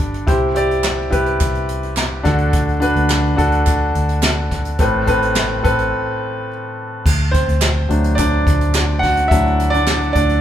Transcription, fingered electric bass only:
Already playing: G1
0.27 C2
1.13 C2
1.41 C2
2.25 D2
2.96 D2
3.38 D2
3.95 D2
4.79 A1
5.65 A1
7.06 D2
7.47 D2
7.90 D2
8.47 D2
9.31 D2
10.16 D2

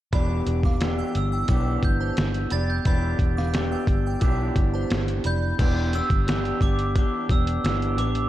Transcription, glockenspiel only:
1.17 E6
1.85 G6
2.52 A6
2.70 G6
5.27 G6
5.95 E6
6.62 D6
6.97 D6
7.31 E6
7.64 E6
7.99 D6

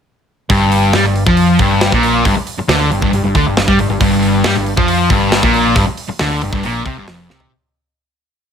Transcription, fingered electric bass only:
0.50 G1
0.94 G2
1.04 G1
1.26 F2
1.59 G1
1.92 A#1
2.25 G1
2.36 muted fingered electric bass stroke
2.58 muted fingered electric bass stroke
2.68 D2
2.91 G1
3.02 G1
3.13 G1
3.24 G1
3.35 D2
3.47 G1
3.57 G1
3.67 G2
3.78 G1
3.89 G1
4.01 G1
4.44 G2
4.56 G1
4.77 F2
5.10 G1
5.43 A#1
5.76 G1
6.09 muted fingered electric bass stroke
6.20 D2
6.43 G1
6.53 G1
6.65 A#1
6.86 C2
6.97 G1
7.08 F1
7.31 C2

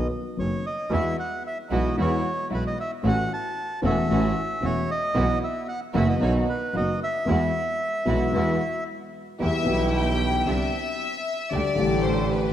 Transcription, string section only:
0.91 G#3 E4 F#4
1.70 G#3 E4 F#4
1.97 G#3 E4 F#4
2.50 G#3 E4 F#4
3.03 A3 C#4 F#4
3.83 A3 C#4 F#4
4.10 A3 C#4 F#4
4.62 A3 C#4 F#4
5.14 B3 E4 F#4
5.94 B3 E4 F#4
6.20 B3 D#4 F#4
6.74 B3 D#4 F#4
7.28 G#3 E4 F#4
8.07 G#3 E4 F#4
8.33 G#3 E4 F#4
9.39 B3 E4 G4
9.66 B3 E4 G4
10.46 C4 D4 G4
11.53 A3 D4 G4
11.78 A3 D4 G4

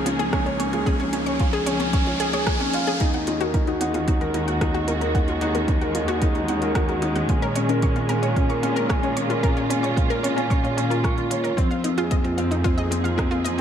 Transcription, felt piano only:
Already playing: C#4 G#4 C#5
0.06 C#4
0.19 C#4
0.32 C#4
0.46 C#5
0.59 C#4
0.73 G#4
0.87 C#4
1.00 C#4
1.13 C#4
1.26 C#5
1.40 C#4
1.54 G#4
1.67 C#4
1.80 C#4
1.93 C#4
2.07 C#5
2.20 G#4
2.33 G#4
2.47 G#5
2.60 C#4
2.74 F5
2.87 C#4
3.01 D#4
3.14 D#4
3.28 D#4
3.41 A#4
3.54 D#4
3.68 F#4
3.81 D#4
3.94 D#4
4.08 D#4
4.22 A#4
4.35 D#4
4.48 F#4
4.62 D#4
4.75 D#4
4.89 D#4
5.02 A#4
5.15 D#4
5.28 F#4
5.42 D#4
5.55 D#4
5.69 D#4
5.82 A#4
5.95 D#4
6.09 F#4
6.22 D#4
6.35 D#4
6.49 D#4
6.62 A#4
6.88 F#4
7.02 D#4
7.16 D#4
7.29 C#4
7.43 C#5
7.56 C#4
7.69 A#4
7.83 C#4
7.96 C#4
8.10 C#4
8.23 C#5
8.37 C#4
8.50 A#4
8.63 C#4
8.76 C#4
8.90 C#4
9.03 C#5
9.17 C#4
9.31 A#4
9.44 C#4
9.57 C#4
9.71 C#4
9.84 C#5
9.97 C#4
10.10 A#4
10.24 C#4
10.37 C#4
10.51 C#4
10.64 C#5
10.77 C#4
10.91 F4
11.04 C#6
11.18 F4
11.31 C#5
11.45 C#5
11.58 C4
11.71 C4
11.85 C4
11.98 G#4
12.12 C4
12.25 F4
12.38 C4
12.52 C4
12.65 C4
12.78 G#4
12.92 C4
13.05 F4
13.19 C4
13.32 C4
13.46 C4

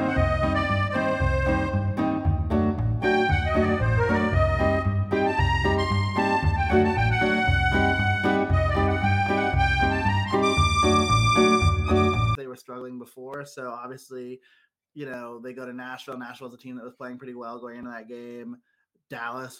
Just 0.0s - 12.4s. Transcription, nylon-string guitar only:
0.42 D#3 G3 C4 D#4
0.94 D#3 G3 C4 D#4
1.46 D#3 G3 C4 D#4
1.97 D#3 G3 C4 D#4
2.50 F#3 A3 D4 F#4
3.02 F#3 A3 D4 F#4
3.54 F#3 A3 D4 F#4
4.09 F#3 A3 D4 F#4
4.59 G3 C4 D#4 G4
5.11 G3 C4 D#4 G4
5.64 G3 C4 D#4 G4
6.16 G3 C4 D#4 G4
6.70 F#3 A3 D4 F#4
7.21 F#3 A3 D4 F#4
7.72 G3 C4 D#4 G4
8.24 G3 C4 D#4 G4
8.75 G3 C4 D#4 G4
9.28 G3 C4 D#4 G4
9.81 G3 C4 D#4 G4
10.32 G3 C4 D#4 G4
10.83 F#3 A3 D4 F#4
11.35 F#3 A3 D4 F#4
11.89 F#3 A3 D4 F#4

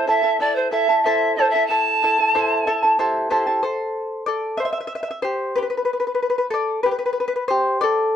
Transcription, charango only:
0.07 E4 A4 E5 A5
0.23 E4 A4 A5
0.40 E4 A4 E5 A5
0.71 E4 A4 E5 A5
0.89 E4 A4 A5
1.06 E4 A4 C5 E5 A5
1.38 E4 A4 E5 A5
1.54 E4 A4 A5
1.70 E4 A4 E5 A5
2.03 E4 A4 E5 A5
2.19 E4 A4 A5
2.35 E4 A4 C5 E5 A5
2.67 E4 A4 E5 A5
2.83 E4 A4 A5
2.99 E4 G4 A4 C5 E5 A5
3.30 E4 G4 A4 C5 E5 A5
3.47 E4 A4 A5
3.63 A4 C5
4.26 A4 D5
4.57 C5 E5
4.65 E5
4.73 E5
4.81 E5
4.87 E5
4.95 E5
5.03 E5
5.11 E5
5.22 G4 C5
5.56 G4 B4
5.62 B4
5.70 B4
5.77 B4
5.85 B4
5.93 B4
6.00 B4
6.07 B4
6.15 B4
6.22 B4
6.30 B4
6.38 B4
6.50 A4 D5
6.83 G4 B4
6.91 B4
6.99 B4
7.06 B4
7.13 B4
7.20 B4
7.28 B4
7.36 B4
7.48 G4 C5
7.81 A4 D5

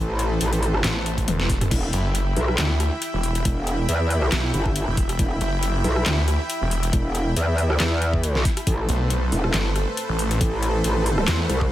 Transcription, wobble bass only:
Already playing: A1
0.41 A1
1.71 E1
2.36 B1
3.45 E1
3.89 E2
4.54 G1
5.19 E1
5.84 B1
6.93 E1
7.36 E2
7.80 E2
8.67 A1
9.32 E1
10.41 A1
10.84 A1
11.50 C2

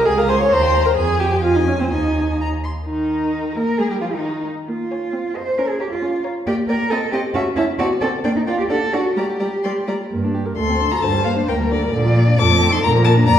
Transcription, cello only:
0.07 C#2
0.52 D#2
0.97 F2
1.91 D#2
2.87 D#4
3.56 A#4
3.78 G#4
3.91 G4
4.01 F4
4.13 D#4
4.69 F4
5.36 C5
5.58 A#4
5.69 G#4
5.80 G4
5.91 F4
6.46 G4
6.68 A#4
6.90 A4
7.12 G4
7.34 F#4
7.56 E4
7.79 F#4
8.01 A4
8.24 D4
8.36 D#4
8.47 F4
8.59 G4
8.70 A4
8.93 F#4
9.16 G4
10.11 G2
10.57 D2
11.02 G2
11.48 D2
11.93 A#2
12.39 F2
12.83 A#2
13.28 F2

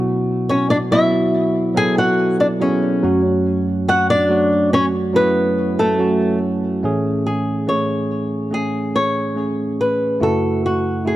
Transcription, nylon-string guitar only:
0.49 C#4 C#5
0.70 D4 D5
0.92 E4 E5
1.77 G#4 G#5
1.98 F#4 F#5
2.40 D4 D5
2.61 C#4 C#5
3.88 F#4 F#5
4.10 D4 D5
4.73 C#4 C#5
5.16 B3 B4
5.79 A3 A4
7.26 G#4
7.69 C#5
8.54 G#4
8.96 C#5
9.81 B4
10.23 A4
10.66 F#4
11.07 G#4

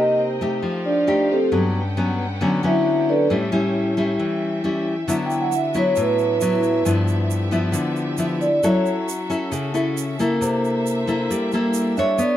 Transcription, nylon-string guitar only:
Already playing: C3 A#3 D#4 G4
0.41 A3 D#4 G4
0.63 F3
1.07 A3 D#4 G4
1.52 G2 F#3 B3 C#4
1.97 F#3 B3 C#4
2.41 D3 F#3 B3 C#4
2.63 F#3 B3 C#4
3.30 A2 G3 C#4 E4
3.52 G3 C#4 E4
3.97 G3 C#4 E4
4.20 E3
4.64 G3 C#4 E4
5.08 D3 F#3 B3 E4
5.75 F#3 B3 E4
5.97 A2
6.41 F#3 B3 E4
6.85 G2 F3 B3 E4
7.51 F3 B3 E4
7.72 D3
8.18 F3 B3 E4
8.63 F#3 C#4 E4 A4
9.30 C#4 E4 A4
9.52 C#3
9.74 C#4 E4 A4
10.19 A#3 E4 A4
10.41 C3
11.07 A#3 E4 A4
11.30 G3
11.53 A#3 E4 A4
11.98 D4 A4 C#5
12.18 B3

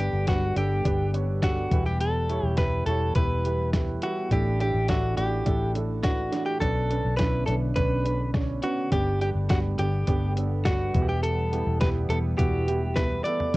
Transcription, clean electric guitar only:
0.00 G4
0.28 F#4
0.57 G4
1.44 F#4
1.86 G4
2.01 A4
2.47 G4
2.58 B4
2.86 A4
3.16 B4
4.03 F#4
4.32 G4
4.61 G4
4.90 F#4
5.17 G4
6.04 F#4
6.46 G4
6.60 A4
7.17 B4
7.46 A4
7.76 B4
8.64 F#4
8.92 G4
9.22 G4
9.50 F#4
9.79 G4
10.65 F#4
11.09 G4
11.23 A4
11.81 B4
12.10 A4
12.38 G4
12.96 B4
13.24 D5

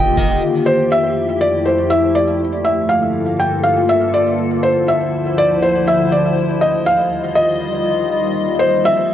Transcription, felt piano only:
Already playing: D#5
0.66 C5
0.92 E5
1.41 D5
1.66 C5
1.90 E5
2.15 D5
2.64 E5
2.89 F5
3.40 G5
3.63 F5
3.89 E5
4.14 D5
4.63 C5
4.88 E5
5.38 D5
5.62 C5
5.87 E5
6.12 D5
6.61 D#5
6.86 F5
7.36 D#5
8.59 C5
8.85 E5

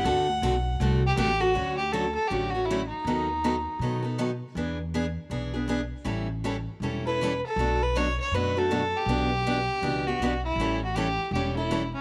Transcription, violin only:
Already playing: F#5
1.06 G4
1.17 G4
1.40 F#4
1.77 G4
1.92 A4
2.15 A4
2.27 G4
2.50 F#4
2.65 E4
2.87 D#4
7.06 B4
7.46 A4
7.83 B4
7.97 C#5
8.20 C#5
8.34 B4
8.58 A4
8.97 G4
10.07 F#4
10.45 E4
10.85 F#4
10.95 G4
11.33 G4
11.56 E4
11.95 C#4

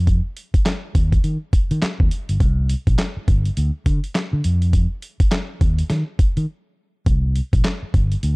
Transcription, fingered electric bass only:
Already playing: F2
0.54 muted fingered electric bass stroke
0.95 D#2
1.24 D#3
1.53 muted fingered electric bass stroke
1.71 D#3
1.82 muted fingered electric bass stroke
2.00 D#2
2.29 G1
2.40 C2
2.87 A#1
3.17 muted fingered electric bass stroke
3.28 G1
3.57 D2
3.86 D3
4.33 D3
4.45 F2
5.20 muted fingered electric bass stroke
5.61 D#2
5.90 D#3
6.19 muted fingered electric bass stroke
6.37 D#3
7.07 C2
7.53 A#1
7.83 muted fingered electric bass stroke
7.94 G1
8.23 D2

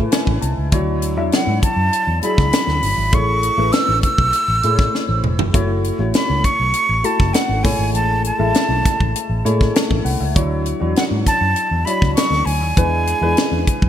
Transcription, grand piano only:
Already playing: G#3 A3 E4 G#4 B4 C#5 E5
0.12 G#5
0.42 A5
0.72 F#3 D4 E4 C#5
1.16 F#3 D4 E4 E5
2.22 F#3 D4 E4 G#4
3.12 A3 E4 G#4 C#5
3.58 A3 E4 G#4 B4
4.64 A3 E4 G#4 C5
4.71 C#5
5.53 A3 E4 F#4 C#5
5.99 A3 E4 F#4 C#5
7.04 A3 E4 F#4 A4
7.64 G#3 A3 E4 C#5
8.39 G#3 A3 E4 E5
9.45 G#3 A3 E4 C#5
9.74 A5
10.05 F#5
10.21 E5
10.35 F#3 D4 E4 C#5
10.80 F#3 D4 E4 C#5
11.86 F#3 D4 E4 C#5
12.77 G#3 D4 E4 B4
13.21 G#3 D4 E4 B4

